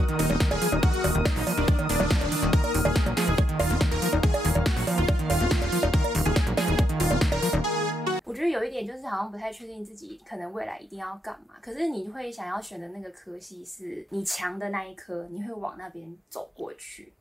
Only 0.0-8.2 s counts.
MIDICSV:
0, 0, Header, 1, 7, 480
1, 0, Start_track
1, 0, Tempo, 425532
1, 935, Time_signature, 4, 2, 24, 8
1, 9242, End_track
2, 0, Start_track
2, 0, Title_t, "Ambient pad"
2, 0, Program_c, 0, 92
2, 0, Note_on_c, 0, 58, 84
2, 0, Note_on_c, 0, 70, 91
2, 0, Note_on_c, 0, 87, 88
2, 3441, Note_on_c, 0, 77, 89
2, 3466, Note_off_c, 0, 87, 0
2, 8615, Note_off_c, 0, 58, 0
2, 8615, Note_off_c, 0, 70, 0
2, 8639, Note_off_c, 0, 77, 0
2, 9242, End_track
3, 0, Start_track
3, 0, Title_t, "Supersaw synth"
3, 0, Program_c, 1, 81
3, 215, Note_on_c, 1, 63, 102
3, 427, Note_off_c, 1, 63, 0
3, 575, Note_on_c, 1, 68, 101
3, 787, Note_off_c, 1, 68, 0
3, 935, Note_on_c, 1, 66, 93
3, 1218, Note_off_c, 1, 66, 0
3, 1415, Note_on_c, 1, 63, 99
3, 1627, Note_off_c, 1, 63, 0
3, 1775, Note_on_c, 1, 62, 91
3, 1987, Note_off_c, 1, 62, 0
3, 2135, Note_on_c, 1, 62, 106
3, 2759, Note_off_c, 1, 62, 0
3, 2855, Note_on_c, 1, 70, 100
3, 3067, Note_off_c, 1, 70, 0
3, 3215, Note_on_c, 1, 68, 100
3, 3427, Note_off_c, 1, 68, 0
3, 3574, Note_on_c, 1, 68, 100
3, 3857, Note_off_c, 1, 68, 0
3, 4055, Note_on_c, 1, 65, 101
3, 4267, Note_off_c, 1, 65, 0
3, 4415, Note_on_c, 1, 70, 97
3, 4627, Note_off_c, 1, 70, 0
3, 4775, Note_on_c, 1, 68, 92
3, 5058, Note_off_c, 1, 68, 0
3, 5255, Note_on_c, 1, 66, 94
3, 5467, Note_off_c, 1, 66, 0
3, 5614, Note_on_c, 1, 65, 95
3, 5827, Note_off_c, 1, 65, 0
3, 5975, Note_on_c, 1, 65, 98
3, 6599, Note_off_c, 1, 65, 0
3, 6695, Note_on_c, 1, 70, 98
3, 6907, Note_off_c, 1, 70, 0
3, 7055, Note_on_c, 1, 68, 99
3, 7267, Note_off_c, 1, 68, 0
3, 7415, Note_on_c, 1, 68, 100
3, 7698, Note_off_c, 1, 68, 0
3, 7896, Note_on_c, 1, 65, 102
3, 8107, Note_off_c, 1, 65, 0
3, 8256, Note_on_c, 1, 70, 102
3, 8467, Note_off_c, 1, 70, 0
3, 8616, Note_on_c, 1, 68, 91
3, 8898, Note_off_c, 1, 68, 0
3, 9096, Note_on_c, 1, 66, 97
3, 9242, Note_off_c, 1, 66, 0
3, 9242, End_track
4, 0, Start_track
4, 0, Title_t, "Synth drone"
4, 0, Program_c, 2, 95
4, 0, Note_on_c, 2, 51, 75
4, 0, Note_on_c, 2, 70, 71
4, 8615, Note_off_c, 2, 51, 0
4, 8615, Note_off_c, 2, 70, 0
4, 9242, End_track
5, 0, Start_track
5, 0, Title_t, "Acid bass"
5, 0, Program_c, 3, 38
5, 95, Note_on_c, 3, 51, 101
5, 335, Note_on_c, 3, 63, 78
5, 352, Note_off_c, 3, 51, 0
5, 403, Note_off_c, 3, 63, 0
5, 455, Note_on_c, 3, 51, 86
5, 557, Note_off_c, 3, 51, 0
5, 695, Note_on_c, 3, 53, 104
5, 763, Note_off_c, 3, 53, 0
5, 815, Note_on_c, 3, 63, 75
5, 883, Note_off_c, 3, 63, 0
5, 935, Note_on_c, 3, 51, 108
5, 1037, Note_off_c, 3, 51, 0
5, 1175, Note_on_c, 3, 51, 79
5, 1243, Note_off_c, 3, 51, 0
5, 1295, Note_on_c, 3, 51, 79
5, 1336, Note_off_c, 3, 51, 0
5, 1535, Note_on_c, 3, 54, 74
5, 1603, Note_off_c, 3, 54, 0
5, 1655, Note_on_c, 3, 53, 99
5, 1723, Note_off_c, 3, 53, 0
5, 1895, Note_on_c, 3, 51, 82
5, 1963, Note_off_c, 3, 51, 0
5, 2015, Note_on_c, 3, 51, 98
5, 2117, Note_off_c, 3, 51, 0
5, 2255, Note_on_c, 3, 54, 106
5, 2296, Note_off_c, 3, 54, 0
5, 2375, Note_on_c, 3, 53, 105
5, 2477, Note_off_c, 3, 53, 0
5, 2615, Note_on_c, 3, 51, 78
5, 2656, Note_off_c, 3, 51, 0
5, 2735, Note_on_c, 3, 51, 101
5, 2836, Note_off_c, 3, 51, 0
5, 2855, Note_on_c, 3, 51, 107
5, 2956, Note_off_c, 3, 51, 0
5, 3095, Note_on_c, 3, 51, 80
5, 3163, Note_off_c, 3, 51, 0
5, 3215, Note_on_c, 3, 51, 77
5, 3256, Note_off_c, 3, 51, 0
5, 3455, Note_on_c, 3, 54, 74
5, 3523, Note_off_c, 3, 54, 0
5, 3575, Note_on_c, 3, 53, 102
5, 3695, Note_on_c, 3, 51, 100
5, 3712, Note_off_c, 3, 53, 0
5, 3763, Note_off_c, 3, 51, 0
5, 3815, Note_on_c, 3, 51, 82
5, 3883, Note_off_c, 3, 51, 0
5, 3935, Note_on_c, 3, 51, 96
5, 4175, Note_on_c, 3, 63, 76
5, 4192, Note_off_c, 3, 51, 0
5, 4243, Note_off_c, 3, 63, 0
5, 4295, Note_on_c, 3, 51, 86
5, 4397, Note_off_c, 3, 51, 0
5, 4535, Note_on_c, 3, 53, 105
5, 4603, Note_off_c, 3, 53, 0
5, 4655, Note_on_c, 3, 63, 77
5, 4723, Note_off_c, 3, 63, 0
5, 4775, Note_on_c, 3, 51, 107
5, 4876, Note_off_c, 3, 51, 0
5, 5015, Note_on_c, 3, 51, 78
5, 5083, Note_off_c, 3, 51, 0
5, 5135, Note_on_c, 3, 51, 79
5, 5176, Note_off_c, 3, 51, 0
5, 5375, Note_on_c, 3, 54, 75
5, 5443, Note_off_c, 3, 54, 0
5, 5495, Note_on_c, 3, 53, 99
5, 5615, Note_on_c, 3, 51, 100
5, 5632, Note_off_c, 3, 53, 0
5, 5683, Note_off_c, 3, 51, 0
5, 5735, Note_on_c, 3, 51, 85
5, 5803, Note_off_c, 3, 51, 0
5, 5855, Note_on_c, 3, 51, 101
5, 6095, Note_on_c, 3, 63, 78
5, 6112, Note_off_c, 3, 51, 0
5, 6163, Note_off_c, 3, 63, 0
5, 6215, Note_on_c, 3, 51, 90
5, 6317, Note_off_c, 3, 51, 0
5, 6455, Note_on_c, 3, 53, 103
5, 6523, Note_off_c, 3, 53, 0
5, 6575, Note_on_c, 3, 63, 76
5, 6643, Note_off_c, 3, 63, 0
5, 6696, Note_on_c, 3, 51, 107
5, 6797, Note_off_c, 3, 51, 0
5, 6936, Note_on_c, 3, 51, 75
5, 7003, Note_off_c, 3, 51, 0
5, 7056, Note_on_c, 3, 51, 81
5, 7096, Note_off_c, 3, 51, 0
5, 7296, Note_on_c, 3, 54, 74
5, 7363, Note_off_c, 3, 54, 0
5, 7416, Note_on_c, 3, 53, 103
5, 7536, Note_on_c, 3, 51, 103
5, 7553, Note_off_c, 3, 53, 0
5, 7603, Note_off_c, 3, 51, 0
5, 7656, Note_on_c, 3, 51, 84
5, 7723, Note_off_c, 3, 51, 0
5, 7776, Note_on_c, 3, 51, 101
5, 8016, Note_on_c, 3, 63, 77
5, 8033, Note_off_c, 3, 51, 0
5, 8083, Note_off_c, 3, 63, 0
5, 8135, Note_on_c, 3, 51, 91
5, 8237, Note_off_c, 3, 51, 0
5, 8375, Note_on_c, 3, 53, 100
5, 8443, Note_off_c, 3, 53, 0
5, 8496, Note_on_c, 3, 63, 77
5, 8563, Note_off_c, 3, 63, 0
5, 9242, End_track
6, 0, Start_track
6, 0, Title_t, "Analog synth bass"
6, 0, Program_c, 4, 38
6, 215, Note_on_c, 4, 27, 94
6, 289, Note_off_c, 4, 27, 0
6, 335, Note_on_c, 4, 27, 88
6, 409, Note_off_c, 4, 27, 0
6, 575, Note_on_c, 4, 27, 73
6, 649, Note_off_c, 4, 27, 0
6, 815, Note_on_c, 4, 27, 82
6, 889, Note_off_c, 4, 27, 0
6, 1175, Note_on_c, 4, 27, 96
6, 1249, Note_off_c, 4, 27, 0
6, 1295, Note_on_c, 4, 27, 88
6, 1369, Note_off_c, 4, 27, 0
6, 1536, Note_on_c, 4, 34, 80
6, 1609, Note_off_c, 4, 34, 0
6, 1776, Note_on_c, 4, 27, 78
6, 1849, Note_off_c, 4, 27, 0
6, 2136, Note_on_c, 4, 27, 97
6, 2209, Note_off_c, 4, 27, 0
6, 2256, Note_on_c, 4, 27, 83
6, 2329, Note_off_c, 4, 27, 0
6, 2496, Note_on_c, 4, 27, 74
6, 2569, Note_off_c, 4, 27, 0
6, 2736, Note_on_c, 4, 27, 84
6, 2810, Note_off_c, 4, 27, 0
6, 3095, Note_on_c, 4, 27, 92
6, 3169, Note_off_c, 4, 27, 0
6, 3216, Note_on_c, 4, 27, 88
6, 3289, Note_off_c, 4, 27, 0
6, 3455, Note_on_c, 4, 34, 80
6, 3529, Note_off_c, 4, 34, 0
6, 3695, Note_on_c, 4, 27, 82
6, 3769, Note_off_c, 4, 27, 0
6, 4055, Note_on_c, 4, 27, 97
6, 4129, Note_off_c, 4, 27, 0
6, 4175, Note_on_c, 4, 27, 85
6, 4249, Note_off_c, 4, 27, 0
6, 4415, Note_on_c, 4, 27, 72
6, 4489, Note_off_c, 4, 27, 0
6, 4655, Note_on_c, 4, 27, 82
6, 4729, Note_off_c, 4, 27, 0
6, 5015, Note_on_c, 4, 27, 95
6, 5089, Note_off_c, 4, 27, 0
6, 5135, Note_on_c, 4, 27, 87
6, 5209, Note_off_c, 4, 27, 0
6, 5375, Note_on_c, 4, 34, 81
6, 5449, Note_off_c, 4, 34, 0
6, 5615, Note_on_c, 4, 27, 82
6, 5689, Note_off_c, 4, 27, 0
6, 5975, Note_on_c, 4, 27, 97
6, 6049, Note_off_c, 4, 27, 0
6, 6095, Note_on_c, 4, 27, 85
6, 6169, Note_off_c, 4, 27, 0
6, 6335, Note_on_c, 4, 27, 72
6, 6409, Note_off_c, 4, 27, 0
6, 6576, Note_on_c, 4, 27, 81
6, 6649, Note_off_c, 4, 27, 0
6, 6935, Note_on_c, 4, 27, 94
6, 7009, Note_off_c, 4, 27, 0
6, 7055, Note_on_c, 4, 27, 85
6, 7129, Note_off_c, 4, 27, 0
6, 7295, Note_on_c, 4, 34, 79
6, 7369, Note_off_c, 4, 34, 0
6, 7535, Note_on_c, 4, 27, 82
6, 7609, Note_off_c, 4, 27, 0
6, 7895, Note_on_c, 4, 27, 97
6, 7969, Note_off_c, 4, 27, 0
6, 8015, Note_on_c, 4, 27, 84
6, 8089, Note_off_c, 4, 27, 0
6, 8256, Note_on_c, 4, 27, 71
6, 8329, Note_off_c, 4, 27, 0
6, 8495, Note_on_c, 4, 27, 87
6, 8569, Note_off_c, 4, 27, 0
6, 9242, End_track
7, 0, Start_track
7, 0, Title_t, "Drums"
7, 95, Note_on_c, 9, 42, 40
7, 208, Note_off_c, 9, 42, 0
7, 215, Note_on_c, 9, 46, 105
7, 328, Note_off_c, 9, 46, 0
7, 335, Note_on_c, 9, 42, 39
7, 335, Note_on_c, 9, 60, 39
7, 448, Note_off_c, 9, 42, 0
7, 448, Note_off_c, 9, 60, 0
7, 455, Note_on_c, 9, 36, 118
7, 455, Note_on_c, 9, 38, 121
7, 455, Note_on_c, 9, 42, 62
7, 568, Note_off_c, 9, 36, 0
7, 568, Note_off_c, 9, 38, 0
7, 568, Note_off_c, 9, 42, 0
7, 575, Note_on_c, 9, 42, 38
7, 575, Note_on_c, 9, 60, 77
7, 688, Note_off_c, 9, 42, 0
7, 688, Note_off_c, 9, 60, 0
7, 695, Note_on_c, 9, 46, 114
7, 808, Note_off_c, 9, 46, 0
7, 815, Note_on_c, 9, 42, 37
7, 815, Note_on_c, 9, 60, 36
7, 928, Note_off_c, 9, 42, 0
7, 928, Note_off_c, 9, 60, 0
7, 935, Note_on_c, 9, 36, 119
7, 935, Note_on_c, 9, 42, 61
7, 1048, Note_off_c, 9, 36, 0
7, 1048, Note_off_c, 9, 42, 0
7, 1055, Note_on_c, 9, 42, 40
7, 1168, Note_off_c, 9, 42, 0
7, 1175, Note_on_c, 9, 46, 105
7, 1175, Note_on_c, 9, 60, 37
7, 1288, Note_off_c, 9, 46, 0
7, 1288, Note_off_c, 9, 60, 0
7, 1295, Note_on_c, 9, 42, 35
7, 1408, Note_off_c, 9, 42, 0
7, 1415, Note_on_c, 9, 36, 127
7, 1415, Note_on_c, 9, 38, 115
7, 1415, Note_on_c, 9, 42, 62
7, 1415, Note_on_c, 9, 60, 77
7, 1528, Note_off_c, 9, 36, 0
7, 1528, Note_off_c, 9, 38, 0
7, 1528, Note_off_c, 9, 42, 0
7, 1528, Note_off_c, 9, 60, 0
7, 1535, Note_on_c, 9, 46, 69
7, 1648, Note_off_c, 9, 46, 0
7, 1655, Note_on_c, 9, 46, 111
7, 1655, Note_on_c, 9, 60, 38
7, 1768, Note_off_c, 9, 46, 0
7, 1768, Note_off_c, 9, 60, 0
7, 1775, Note_on_c, 9, 42, 37
7, 1888, Note_off_c, 9, 42, 0
7, 1895, Note_on_c, 9, 36, 123
7, 1895, Note_on_c, 9, 42, 63
7, 2008, Note_off_c, 9, 36, 0
7, 2008, Note_off_c, 9, 42, 0
7, 2015, Note_on_c, 9, 42, 37
7, 2015, Note_on_c, 9, 60, 39
7, 2128, Note_off_c, 9, 42, 0
7, 2128, Note_off_c, 9, 60, 0
7, 2135, Note_on_c, 9, 46, 112
7, 2248, Note_off_c, 9, 46, 0
7, 2255, Note_on_c, 9, 42, 41
7, 2255, Note_on_c, 9, 60, 78
7, 2368, Note_off_c, 9, 42, 0
7, 2368, Note_off_c, 9, 60, 0
7, 2375, Note_on_c, 9, 36, 121
7, 2375, Note_on_c, 9, 38, 118
7, 2375, Note_on_c, 9, 42, 64
7, 2488, Note_off_c, 9, 36, 0
7, 2488, Note_off_c, 9, 38, 0
7, 2488, Note_off_c, 9, 42, 0
7, 2495, Note_on_c, 9, 42, 38
7, 2495, Note_on_c, 9, 60, 38
7, 2608, Note_off_c, 9, 42, 0
7, 2608, Note_off_c, 9, 60, 0
7, 2615, Note_on_c, 9, 46, 109
7, 2728, Note_off_c, 9, 46, 0
7, 2735, Note_on_c, 9, 42, 37
7, 2848, Note_off_c, 9, 42, 0
7, 2855, Note_on_c, 9, 36, 116
7, 2855, Note_on_c, 9, 42, 61
7, 2968, Note_off_c, 9, 36, 0
7, 2968, Note_off_c, 9, 42, 0
7, 2975, Note_on_c, 9, 42, 40
7, 2975, Note_on_c, 9, 60, 42
7, 3088, Note_off_c, 9, 42, 0
7, 3088, Note_off_c, 9, 60, 0
7, 3095, Note_on_c, 9, 46, 107
7, 3208, Note_off_c, 9, 46, 0
7, 3215, Note_on_c, 9, 42, 36
7, 3215, Note_on_c, 9, 60, 74
7, 3328, Note_off_c, 9, 42, 0
7, 3328, Note_off_c, 9, 60, 0
7, 3335, Note_on_c, 9, 36, 126
7, 3335, Note_on_c, 9, 38, 108
7, 3335, Note_on_c, 9, 42, 63
7, 3448, Note_off_c, 9, 36, 0
7, 3448, Note_off_c, 9, 38, 0
7, 3448, Note_off_c, 9, 42, 0
7, 3455, Note_on_c, 9, 42, 41
7, 3455, Note_on_c, 9, 60, 42
7, 3568, Note_off_c, 9, 42, 0
7, 3568, Note_off_c, 9, 60, 0
7, 3575, Note_on_c, 9, 38, 58
7, 3575, Note_on_c, 9, 46, 99
7, 3688, Note_off_c, 9, 38, 0
7, 3688, Note_off_c, 9, 46, 0
7, 3695, Note_on_c, 9, 42, 36
7, 3808, Note_off_c, 9, 42, 0
7, 3815, Note_on_c, 9, 36, 118
7, 3815, Note_on_c, 9, 42, 63
7, 3815, Note_on_c, 9, 60, 40
7, 3928, Note_off_c, 9, 36, 0
7, 3928, Note_off_c, 9, 42, 0
7, 3928, Note_off_c, 9, 60, 0
7, 3935, Note_on_c, 9, 42, 38
7, 4048, Note_off_c, 9, 42, 0
7, 4055, Note_on_c, 9, 46, 103
7, 4055, Note_on_c, 9, 60, 85
7, 4168, Note_off_c, 9, 46, 0
7, 4168, Note_off_c, 9, 60, 0
7, 4175, Note_on_c, 9, 42, 40
7, 4288, Note_off_c, 9, 42, 0
7, 4295, Note_on_c, 9, 36, 122
7, 4295, Note_on_c, 9, 38, 116
7, 4295, Note_on_c, 9, 42, 65
7, 4295, Note_on_c, 9, 60, 41
7, 4408, Note_off_c, 9, 36, 0
7, 4408, Note_off_c, 9, 38, 0
7, 4408, Note_off_c, 9, 42, 0
7, 4408, Note_off_c, 9, 60, 0
7, 4416, Note_on_c, 9, 42, 39
7, 4528, Note_off_c, 9, 42, 0
7, 4535, Note_on_c, 9, 46, 101
7, 4648, Note_off_c, 9, 46, 0
7, 4655, Note_on_c, 9, 42, 37
7, 4655, Note_on_c, 9, 60, 41
7, 4768, Note_off_c, 9, 42, 0
7, 4768, Note_off_c, 9, 60, 0
7, 4775, Note_on_c, 9, 36, 110
7, 4775, Note_on_c, 9, 42, 68
7, 4888, Note_off_c, 9, 36, 0
7, 4888, Note_off_c, 9, 42, 0
7, 4896, Note_on_c, 9, 42, 41
7, 4896, Note_on_c, 9, 60, 83
7, 5009, Note_off_c, 9, 42, 0
7, 5009, Note_off_c, 9, 60, 0
7, 5015, Note_on_c, 9, 46, 99
7, 5128, Note_off_c, 9, 46, 0
7, 5136, Note_on_c, 9, 42, 37
7, 5136, Note_on_c, 9, 60, 40
7, 5248, Note_off_c, 9, 42, 0
7, 5248, Note_off_c, 9, 60, 0
7, 5255, Note_on_c, 9, 36, 118
7, 5256, Note_on_c, 9, 38, 115
7, 5256, Note_on_c, 9, 42, 69
7, 5368, Note_off_c, 9, 36, 0
7, 5368, Note_off_c, 9, 38, 0
7, 5368, Note_off_c, 9, 42, 0
7, 5376, Note_on_c, 9, 46, 64
7, 5488, Note_off_c, 9, 46, 0
7, 5496, Note_on_c, 9, 46, 103
7, 5496, Note_on_c, 9, 60, 39
7, 5608, Note_off_c, 9, 46, 0
7, 5608, Note_off_c, 9, 60, 0
7, 5616, Note_on_c, 9, 42, 38
7, 5728, Note_off_c, 9, 42, 0
7, 5735, Note_on_c, 9, 36, 113
7, 5736, Note_on_c, 9, 42, 67
7, 5736, Note_on_c, 9, 60, 82
7, 5848, Note_off_c, 9, 36, 0
7, 5848, Note_off_c, 9, 42, 0
7, 5848, Note_off_c, 9, 60, 0
7, 5856, Note_on_c, 9, 42, 39
7, 5968, Note_off_c, 9, 42, 0
7, 5976, Note_on_c, 9, 46, 106
7, 5976, Note_on_c, 9, 60, 41
7, 6088, Note_off_c, 9, 46, 0
7, 6088, Note_off_c, 9, 60, 0
7, 6095, Note_on_c, 9, 42, 41
7, 6208, Note_off_c, 9, 42, 0
7, 6215, Note_on_c, 9, 36, 106
7, 6216, Note_on_c, 9, 38, 117
7, 6216, Note_on_c, 9, 42, 68
7, 6328, Note_off_c, 9, 36, 0
7, 6328, Note_off_c, 9, 38, 0
7, 6328, Note_off_c, 9, 42, 0
7, 6335, Note_on_c, 9, 42, 40
7, 6335, Note_on_c, 9, 60, 40
7, 6448, Note_off_c, 9, 42, 0
7, 6448, Note_off_c, 9, 60, 0
7, 6455, Note_on_c, 9, 46, 94
7, 6568, Note_off_c, 9, 46, 0
7, 6575, Note_on_c, 9, 42, 39
7, 6575, Note_on_c, 9, 60, 81
7, 6688, Note_off_c, 9, 42, 0
7, 6688, Note_off_c, 9, 60, 0
7, 6695, Note_on_c, 9, 36, 109
7, 6695, Note_on_c, 9, 42, 65
7, 6808, Note_off_c, 9, 36, 0
7, 6808, Note_off_c, 9, 42, 0
7, 6815, Note_on_c, 9, 42, 42
7, 6815, Note_on_c, 9, 60, 43
7, 6928, Note_off_c, 9, 42, 0
7, 6928, Note_off_c, 9, 60, 0
7, 6935, Note_on_c, 9, 46, 105
7, 7048, Note_off_c, 9, 46, 0
7, 7055, Note_on_c, 9, 42, 39
7, 7168, Note_off_c, 9, 42, 0
7, 7175, Note_on_c, 9, 36, 113
7, 7175, Note_on_c, 9, 38, 114
7, 7175, Note_on_c, 9, 42, 72
7, 7175, Note_on_c, 9, 60, 41
7, 7288, Note_off_c, 9, 36, 0
7, 7288, Note_off_c, 9, 38, 0
7, 7288, Note_off_c, 9, 42, 0
7, 7288, Note_off_c, 9, 60, 0
7, 7295, Note_on_c, 9, 42, 43
7, 7408, Note_off_c, 9, 42, 0
7, 7415, Note_on_c, 9, 38, 57
7, 7415, Note_on_c, 9, 46, 100
7, 7415, Note_on_c, 9, 60, 87
7, 7528, Note_off_c, 9, 38, 0
7, 7528, Note_off_c, 9, 46, 0
7, 7528, Note_off_c, 9, 60, 0
7, 7535, Note_on_c, 9, 42, 40
7, 7648, Note_off_c, 9, 42, 0
7, 7655, Note_on_c, 9, 42, 66
7, 7655, Note_on_c, 9, 60, 43
7, 7656, Note_on_c, 9, 36, 111
7, 7768, Note_off_c, 9, 36, 0
7, 7768, Note_off_c, 9, 42, 0
7, 7768, Note_off_c, 9, 60, 0
7, 7775, Note_on_c, 9, 42, 42
7, 7888, Note_off_c, 9, 42, 0
7, 7895, Note_on_c, 9, 46, 103
7, 8008, Note_off_c, 9, 46, 0
7, 8015, Note_on_c, 9, 42, 43
7, 8015, Note_on_c, 9, 60, 45
7, 8128, Note_off_c, 9, 42, 0
7, 8128, Note_off_c, 9, 60, 0
7, 8135, Note_on_c, 9, 36, 108
7, 8135, Note_on_c, 9, 38, 119
7, 8135, Note_on_c, 9, 42, 65
7, 8248, Note_off_c, 9, 36, 0
7, 8248, Note_off_c, 9, 38, 0
7, 8248, Note_off_c, 9, 42, 0
7, 8255, Note_on_c, 9, 42, 43
7, 8255, Note_on_c, 9, 60, 87
7, 8368, Note_off_c, 9, 42, 0
7, 8368, Note_off_c, 9, 60, 0
7, 8375, Note_on_c, 9, 46, 99
7, 8488, Note_off_c, 9, 46, 0
7, 8496, Note_on_c, 9, 42, 41
7, 8496, Note_on_c, 9, 60, 39
7, 8608, Note_off_c, 9, 42, 0
7, 8608, Note_off_c, 9, 60, 0
7, 9242, End_track
0, 0, End_of_file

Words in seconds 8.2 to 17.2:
我觉得有一点就是好像不太确定自己可能未来一定要干嘛，可是你会想要选的那个科系是你强的那一科，你会往那边走过去。